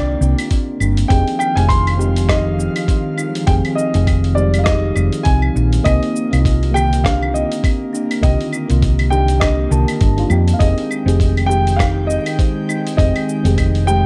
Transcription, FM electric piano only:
Already playing: D3 D#3 A#3 D4 F4 G4
1.09 C4 D#4 G4 G#4
1.56 C4 D#4 G4 G#4
1.97 C4 D#4 G4
2.02 G#3
3.47 C4 D#4 G4 G#4
3.93 C4 D#4 G4 G#4
4.34 G3 C4 D#4
4.39 G#3
5.84 A#3 C4 D#4 G4
6.31 A#3 C4 D#4 F4
6.71 D3 D#3 A#3
6.76 G4
8.21 D3 D#3 A#3 G4
8.68 D3 D#3 A#3 F4
9.10 A#3 D4 D#4 G4
9.69 D3 D#3 A#3 A5
10.17 A#3 D4 D#4 F4
10.29 A#3 D4 D#4 G4
10.59 C4 D#4 G4 G#4
11.06 C4 D#4 G4 G#4
11.46 C4 D#4 G4
11.51 G#3
12.97 C4 D#4 G4 G#4
13.44 C4 D#4 G4 G#4
13.85 C4 D#4 G4
13.90 G#3

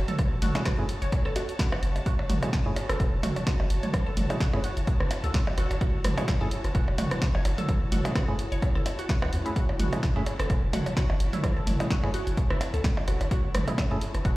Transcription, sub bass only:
0.42 F#1
0.78 F#2
1.02 F#1
1.83 F#1
2.29 F#1
2.66 F#2
2.89 F#1
3.00 E1
3.23 F#1
3.60 F#1
3.70 F#1
4.17 F#1
4.53 F#2
4.77 F#1
5.00 F#1
5.24 C#2
5.58 F#1
5.71 F#1
6.04 F#1
6.41 F#2
6.64 F#1
6.75 E1
6.98 F#1
7.35 F#1
7.45 F#1
7.92 F#1
8.28 F#2
8.52 F#1
8.75 F#1
9.22 C#2
9.33 F#2
9.79 F#1
10.16 F#2
10.39 F#1
10.50 E1
10.73 F#1
11.10 F#1
11.20 F#1
11.67 F#1
12.03 F#2
12.27 F#1
12.50 F#1
12.74 C#2
13.08 F#1
13.21 F#1
13.55 F#1
13.91 F#2
14.14 F#1
14.25 E1

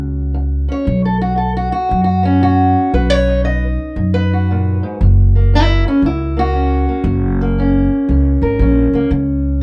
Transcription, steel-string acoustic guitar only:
Already playing: F#2 C#4 F#4
0.34 F#2
0.68 C#4 C#5
0.85 B2
1.05 A4
1.21 F#4
1.36 B2 A4
1.57 F#4
1.72 F#4
1.89 B2
2.04 F#4
2.23 B3 C#4
2.41 B2 F#4
2.94 B2 B4
3.10 C#5
3.27 D#4
3.44 B2 D#5
3.97 B2
4.14 B4
4.33 F#4
4.51 A#2
4.83 G#2
5.03 F#2
5.35 A#3
5.54 F#2 E4
5.88 C#4
6.04 F#2 E4
6.37 A#3 F#4
6.53 F#2 C#4
6.89 A#3
7.06 F#2
7.41 A#3
7.58 F#2 C#4
8.11 F#2
8.43 A#4
8.61 F#2 C#4
8.95 A#3
9.11 C#3

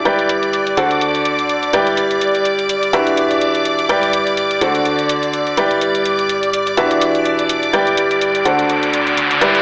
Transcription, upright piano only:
0.05 G3 E4 G4 B4 D5 G5
0.77 D3 D4 F#4 A4 C5 F#5
1.73 G3 E4 G4 B4 D5 G5
2.93 E3 D4 F#4 G4 B4 E5
3.89 G3 E4 G4 B4 D5 G5
4.61 D3 D4 F#4 A4 C5 F#5
5.57 G3 E4 G4 B4 D5 G5
6.77 E3 D4 F#4 G4 B4 E5
7.73 G3 E4 G4 B4 D5 G5
8.45 D3 D4 F#4 A4 C5 F#5
9.41 G3 E4 G4 B4 D5 G5

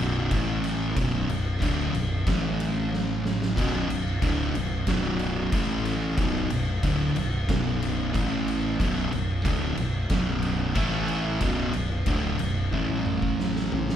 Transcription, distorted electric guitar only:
Already playing: B1 F#2 B2
0.32 A2 E3 A3
0.96 B1 F#2 B2
1.29 B1 F#2
1.60 D2 A2 D3
1.94 B1 F#2
2.26 A2 E3 A3
3.56 B1 F#2 B2
3.89 B1 F#2
4.21 D2 A2 D3
4.56 B1 F#2
4.88 B1 F#2 B2
5.52 A2 E3 A3
6.18 B1 F#2 B2
6.51 B1 F#2
6.83 D2 A2 D3
7.17 B1 F#2
7.49 B1 F#2 B2
8.13 A2 E3 A3
8.80 B1 F#2 B2
9.12 B1 F#2
9.44 D2 A2 D3
9.78 B1 F#2
10.10 B1 F#2 B2
10.75 A2 E3 A3
11.41 B1 F#2 B2
11.74 B1 F#2
12.06 D2 A2 D3
12.39 B1 F#2
12.72 A2 E3 A3

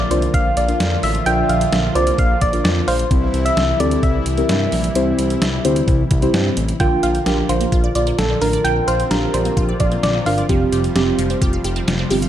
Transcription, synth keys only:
0.11 D4 F4 A#4 D5
0.68 D4 F4 A#4 D5
1.26 D4 F4 A#4 D5
1.95 D4 F4 A#4 D5
2.53 D4 F4 A#4 D5
3.11 C4 E4 G4 C5
3.80 C4 E4 G4 A4
4.38 C4 E4 G4 A#4
4.96 C4 E4 G4 C5
5.65 C4 E4 G4 C5
6.22 C4 E4 G4 C5
6.80 D4 F4 A#4
7.26 D4 F4 A#4
8.41 D4 F4 A#4
8.64 D4 F4 A#4
9.11 D4 F4 G4
10.26 D4 F4 A#4
10.49 C4 F4 G4
10.95 C4 F4 G4
12.11 C4 F4 G4

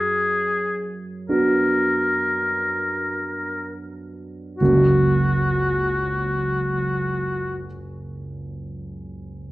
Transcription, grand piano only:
Already playing: F#2
1.29 B3 D4 F#4
4.60 F#1 C#2 F#3 A#3 C#4 F#4

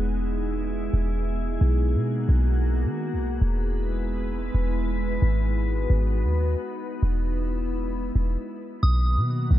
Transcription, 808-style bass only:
Already playing: E1
0.94 E1
1.61 B1
1.95 B2
2.29 B1
2.85 D#3
3.13 B1
3.42 E1
4.55 E1
5.22 G#1
5.90 G#1
6.24 D#2
7.03 E1
8.16 E1
8.83 B1
9.17 B2
9.51 B1

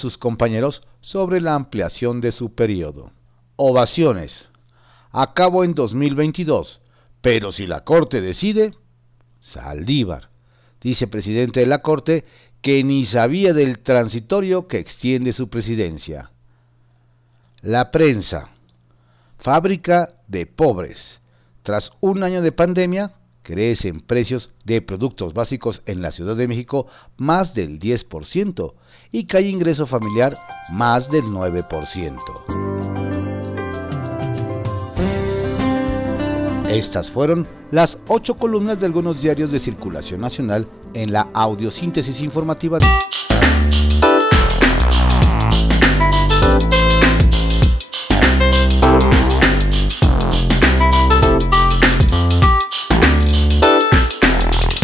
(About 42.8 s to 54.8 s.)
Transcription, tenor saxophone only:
42.82 G4
44.02 A4
46.00 E4
46.12 E4
46.30 A4
46.42 A4
46.72 C5
48.40 C5
48.52 C5
50.80 E4
50.92 E4
51.10 A4
51.22 A4
51.52 G4
52.42 G4
53.62 A4

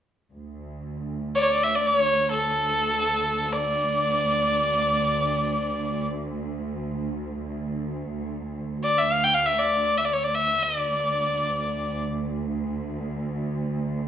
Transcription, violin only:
1.35 C#5 D5
1.42 C#5
1.50 D5
1.63 E5
1.75 D5
1.86 C#5
2.31 A4
3.53 D5
8.84 D5
8.98 E5
9.12 F5
9.24 G5
9.34 F5
9.45 E5
9.59 D5
9.97 E5
10.05 D5
10.13 C#5
10.24 D5
10.34 E5
10.63 D5

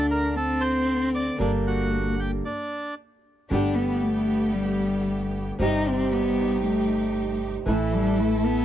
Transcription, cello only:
Already playing: D4
0.36 C4
1.38 A#3
3.51 D4
3.75 B3
4.02 A3
4.53 G3
5.61 D#4
5.89 C4
6.12 B3
6.63 A3
7.68 E3
7.94 G3
8.20 A3
8.45 B3

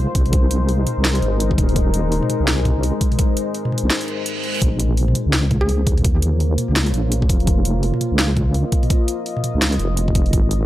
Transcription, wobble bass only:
0.15 C2
0.98 C2
1.23 G#1
1.58 D#1
2.40 C2
3.83 C2
4.62 A#1
5.26 C#2
5.87 D#2
6.69 C#2
6.94 A#1
7.29 F1
8.12 C#2
9.55 C#2
9.80 F1
10.33 G#1

